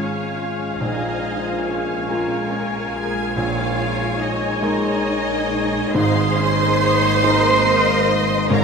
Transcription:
Already playing: G#1 G#2 G#3 C#4 F4 G#4 C#5 F5 G#5
0.37 F4
0.59 G#3
0.78 A#1 A#2 D#4 C5 D#5 G#5
1.02 G#3
1.23 F4
1.45 A#4
1.64 C#4 G#4 C#5
1.87 F5
2.08 G#3 F4 A#4 A#5
2.30 F5
2.51 G#4
2.72 A#4
2.93 F4 G#4 G#5
3.15 G#3
3.35 A#1 A#2 G#3 D#4 F4 C#5 F5
3.58 G#3
3.79 D#4
4.00 A#4
4.20 D#4 G#4 D#5
4.42 D#5
4.62 G#3 D#4 A#4 D#5 A#5
4.85 D#5
5.29 A#4
5.51 D#4
5.73 G#3
5.95 G#1 G#2 A#3 G#4 C5 D#5 F5 C6
6.17 G#3
6.39 C#4 D#4 D#5
6.60 A#4
6.81 C#5 D#5
7.02 D#5
7.23 G#3 D#4 A#4 D#5 A#5
7.44 D#5
7.67 A#4
7.87 A#4
8.08 D#4 D#5
8.29 G#3
8.50 G#1 G#2 F3 C#4 A#4 C#5 F5 A#5

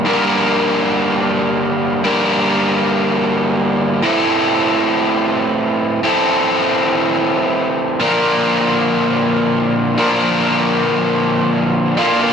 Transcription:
0.05 G2 D3 G3 A#3 D4 A#4
2.04 G2 D3 G3 A#3 D4 A#4
4.02 A2 E3 C4 E4 A4
6.03 A2 E3 C4 E4 A4
8.00 A#2 D3 F3 A#3 D4 A#4
9.98 A#2 D3 F3 A#3 D4 A#4
11.97 A#2 D3 A#3 D4 F4
12.22 A#3 D4 F4

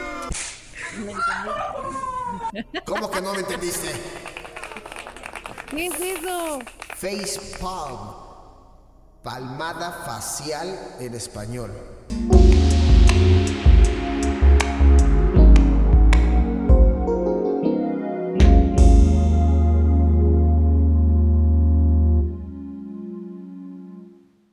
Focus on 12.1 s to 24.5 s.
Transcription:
Already playing: G#3 A#3 C4 D4 F4
12.30 D#2 G#3 C#4 D#4 F#4 G#4 F5, kick, closed hi-hat, downlifter
12.35 F4
12.52 finger snap
12.70 closed hi-hat
12.89 kick
13.07 F2, finger snap, closed hi-hat
13.47 closed hi-hat
13.66 D#2, kick
13.85 closed hi-hat
14.23 C#2, closed hi-hat
14.42 C#2
14.60 finger snap, closed hi-hat
14.80 C#2
14.99 G1, closed hi-hat
15.34 G#1 F#3 A#3 C#4 A#4 F#5, kick
15.39 D#4
15.56 finger snap
15.93 kick
16.13 A#1, finger snap
16.69 C2 F#4 C5, kick
17.07 F4 A#4
17.26 D#4 G#4
17.45 C#4 F#4
17.63 F3 G#3 B3 C#4 D#4 B4 D#5 F5
18.35 F#3 G#3
18.40 D#2 D#3 F#3 C#4 G#4 F5, kick, snare
18.45 F4
18.73 F#3 G#3
18.78 D#2 C#4, kick, crash
18.82 F4

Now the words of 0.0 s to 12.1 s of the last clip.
¿Cómo que no me entendiste? ¿Qué es eso? Face palm. Palmada facial en español.